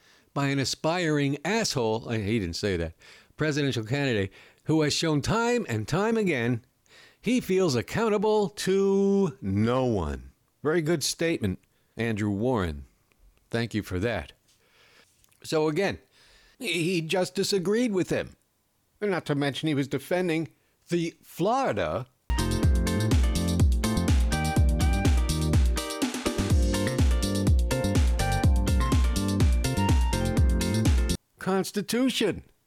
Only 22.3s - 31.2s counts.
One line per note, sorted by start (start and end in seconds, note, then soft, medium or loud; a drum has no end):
22.30 22.44 A#5 loud
22.38 22.54 F1 loud
22.38 22.60 A3 loud
22.38 22.77 D#4 loud
22.38 22.60 D#4 medium
22.38 22.60 F4 medium
22.38 22.77 F4 medium
22.38 22.60 G4 medium
22.38 22.78 A4 medium
22.38 22.60 C5 loud
22.38 22.78 C5 loud
22.38 open hi-hat medium
22.38 tambourine medium
22.51 closed hi-hat soft
22.51 tambourine soft
22.62 22.99 F2 loud
22.62 23.81 A3 medium
22.62 23.81 D#4 medium
22.62 23.81 F4 medium
22.62 23.81 G4 medium
22.62 23.81 C5 loud
22.62 kick loud
22.62 closed hi-hat medium
22.62 tambourine soft
22.75 closed hi-hat medium
22.87 23.05 D#4 loud
22.87 23.05 F4 loud
22.87 23.05 A4 loud
22.87 23.05 C5 loud
22.87 open hi-hat loud
22.87 tambourine medium
22.99 23.07 A2 loud
22.99 tambourine soft
23.11 kick loud
23.11 snare loud
23.11 closed hi-hat medium
23.11 tambourine soft
23.23 23.53 D#4 medium
23.23 23.54 F4 medium
23.23 23.54 A4 medium
23.23 23.54 D5 loud
23.23 closed hi-hat medium
23.35 23.65 F2 loud
23.35 open hi-hat medium
23.35 tambourine medium
23.48 closed hi-hat soft
23.48 tambourine soft
23.60 kick loud
23.60 closed hi-hat medium
23.60 tambourine soft
23.72 closed hi-hat medium
23.83 23.92 A2 medium
23.83 24.31 A3 medium
23.83 24.31 D#4 medium
23.83 24.08 D#4 loud
23.83 24.31 F4 medium
23.83 24.08 F4 loud
23.83 24.31 G4 medium
23.83 24.08 A4 loud
23.83 24.08 C5 loud
23.83 24.31 C5 medium
23.83 open hi-hat loud
23.83 tambourine medium
23.96 24.04 F2 loud
23.96 tambourine soft
24.08 kick loud
24.08 snare loud
24.08 closed hi-hat medium
24.08 tambourine soft
24.20 closed hi-hat medium
24.32 24.48 D#2 loud
24.32 24.71 D#4 medium
24.32 24.71 G4 medium
24.32 24.71 A#4 medium
24.32 24.71 D5 medium
24.32 24.54 G5 loud
24.32 open hi-hat medium
24.32 tambourine medium
24.45 closed hi-hat soft
24.45 tambourine soft
24.56 24.93 D#2 loud
24.56 25.74 A#3 medium
24.56 25.74 D#4 medium
24.56 25.75 F4 medium
24.56 25.75 G4 medium
24.56 25.75 D5 medium
24.56 kick loud
24.56 closed hi-hat medium
24.56 tambourine soft
24.69 closed hi-hat medium
24.80 24.99 D#4 loud
24.80 24.99 G4 medium
24.80 24.99 A#4 loud
24.80 24.99 D5 loud
24.80 25.17 G5 loud
24.80 kick medium
24.80 open hi-hat loud
24.80 tambourine medium
24.93 25.00 G2 loud
24.93 closed hi-hat soft
24.93 tambourine soft
25.05 kick loud
25.05 snare loud
25.05 closed hi-hat medium
25.05 tambourine soft
25.17 25.47 D#4 medium
25.17 25.47 G4 medium
25.17 25.47 A#4 medium
25.17 25.47 D5 medium
25.17 closed hi-hat medium
25.29 25.58 D#2 loud
25.29 open hi-hat medium
25.29 tambourine medium
25.41 closed hi-hat soft
25.41 tambourine soft
25.53 kick loud
25.53 snare medium
25.53 closed hi-hat medium
25.53 tambourine soft
25.66 closed hi-hat medium
25.77 26.02 D#4 loud
25.77 26.02 G4 medium
25.77 26.02 A#4 loud
25.77 26.02 D5 loud
25.77 open hi-hat loud
25.77 tambourine medium
25.90 closed hi-hat soft
25.90 tambourine soft
26.02 snare loud
26.02 closed hi-hat medium
26.02 tambourine soft
26.14 snare medium
26.14 closed hi-hat medium
26.25 26.47 A#3 medium
26.25 26.50 D#4 medium
26.25 26.47 D#4 medium
26.25 26.47 F4 medium
26.25 26.47 G4 medium
26.25 26.50 G4 medium
26.25 26.50 A#4 medium
26.25 26.47 D5 medium
26.25 26.50 D5 medium
26.25 muted fingered electric bass stroke soft
26.25 snare medium
26.25 open hi-hat medium
26.25 tambourine medium
26.38 26.46 G2 medium
26.38 snare medium
26.38 closed hi-hat soft
26.38 tambourine soft
26.49 27.68 A#3 medium
26.49 27.68 D4 medium
26.49 27.68 F4 medium
26.49 27.69 C5 loud
26.49 27.68 A5 medium
26.49 kick loud
26.49 closed hi-hat medium
26.49 tambourine soft
26.49 crash medium
26.63 closed hi-hat medium
26.74 26.92 F4 loud
26.74 26.92 A4 loud
26.74 26.93 A#4 loud
26.74 26.93 C5 loud
26.74 open hi-hat loud
26.74 tambourine medium
26.87 26.94 C3 loud
26.87 tambourine soft
26.98 kick loud
26.98 snare loud
26.98 closed hi-hat medium
26.98 tambourine soft
27.11 27.41 F4 medium
27.11 27.41 A4 medium
27.11 27.41 A#4 medium
27.11 27.41 D5 loud
27.11 closed hi-hat medium
27.23 27.52 G2 loud
27.23 open hi-hat medium
27.23 tambourine medium
27.35 closed hi-hat soft
27.35 tambourine soft
27.47 kick loud
27.47 closed hi-hat medium
27.47 tambourine soft
27.59 closed hi-hat medium
27.70 27.79 C3 medium
27.70 28.40 A#3 medium
27.70 28.41 D4 medium
27.70 28.41 F4 medium
27.70 27.95 F4 medium
27.70 27.95 A4 loud
27.70 27.95 A#4 loud
27.70 27.95 C5 loud
27.70 28.41 C5 medium
27.70 28.41 A5 medium
27.70 open hi-hat loud
27.70 tambourine medium
27.84 27.91 G2 loud
27.84 tambourine soft
27.95 kick loud
27.95 snare loud
27.95 closed hi-hat medium
27.95 tambourine soft
28.07 closed hi-hat medium
28.19 28.35 G1 loud
28.19 28.43 F4 medium
28.19 28.44 A4 medium
28.19 28.44 A#4 medium
28.19 28.44 D5 loud
28.19 28.41 G5 loud
28.19 open hi-hat medium
28.19 tambourine medium
28.32 closed hi-hat soft
28.32 tambourine soft
28.43 28.80 G2 loud
28.43 29.61 A#3 medium
28.43 29.62 D4 medium
28.43 29.62 F4 medium
28.43 29.62 C5 medium
28.43 29.62 A5 medium
28.43 kick loud
28.43 closed hi-hat medium
28.43 tambourine soft
28.56 closed hi-hat medium
28.67 28.86 F4 loud
28.67 28.86 A4 medium
28.67 28.86 A#4 medium
28.67 28.86 C5 loud
28.67 kick medium
28.67 open hi-hat loud
28.67 tambourine medium
28.80 28.88 C3 loud
28.80 29.02 C6 medium
28.80 tambourine soft
28.92 kick loud
28.92 snare loud
28.92 closed hi-hat medium
28.92 tambourine soft
29.04 29.34 F4 medium
29.04 29.34 A4 medium
29.04 29.16 A#4 medium
29.04 29.34 D5 loud
29.04 closed hi-hat medium
29.16 29.45 G2 loud
29.16 29.39 C5 medium
29.16 open hi-hat medium
29.16 tambourine medium
29.28 closed hi-hat soft
29.28 tambourine soft
29.40 29.63 D5 medium
29.40 kick loud
29.40 snare medium
29.40 closed hi-hat medium
29.40 tambourine soft
29.52 closed hi-hat medium
29.64 29.72 C3 medium
29.64 29.89 F4 loud
29.64 29.89 A4 medium
29.64 29.89 A#4 medium
29.64 29.89 C5 loud
29.64 29.87 F5 medium
29.64 open hi-hat loud
29.64 tambourine medium
29.77 29.84 G2 loud
29.77 30.18 A#5 medium
29.77 closed hi-hat soft
29.77 tambourine soft
29.89 kick loud
29.89 snare loud
29.89 closed hi-hat medium
29.89 tambourine soft
30.01 closed hi-hat medium
30.12 30.28 F1 loud
30.12 30.34 A3 loud
30.12 30.34 D#4 medium
30.12 30.52 D#4 medium
30.12 30.34 F4 medium
30.12 30.52 F4 medium
30.12 30.34 G4 medium
30.12 30.52 A4 medium
30.12 30.52 C5 loud
30.12 30.34 C5 loud
30.12 open hi-hat loud
30.12 tambourine medium
30.21 30.36 G5 medium
30.25 closed hi-hat soft
30.25 tambourine soft
30.36 30.73 F2 loud
30.36 31.15 A3 medium
30.36 31.15 D#4 medium
30.36 31.15 F4 medium
30.36 31.15 G4 medium
30.36 31.15 C5 loud
30.36 kick loud
30.36 closed hi-hat medium
30.36 tambourine soft
30.50 closed hi-hat medium
30.61 30.79 D#4 loud
30.61 30.79 F4 medium
30.61 30.80 A4 loud
30.61 30.80 C5 loud
30.61 open hi-hat loud
30.61 tambourine medium
30.73 30.81 A2 loud
30.73 tambourine soft
30.85 kick loud
30.85 snare loud
30.85 closed hi-hat medium
30.85 tambourine soft
30.97 31.15 D#4 medium
30.97 31.15 F4 medium
30.97 31.15 A4 medium
30.97 31.15 C5 medium
30.97 closed hi-hat medium
31.09 31.15 F2 loud
31.09 open hi-hat loud
31.09 tambourine medium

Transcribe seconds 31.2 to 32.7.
Constitution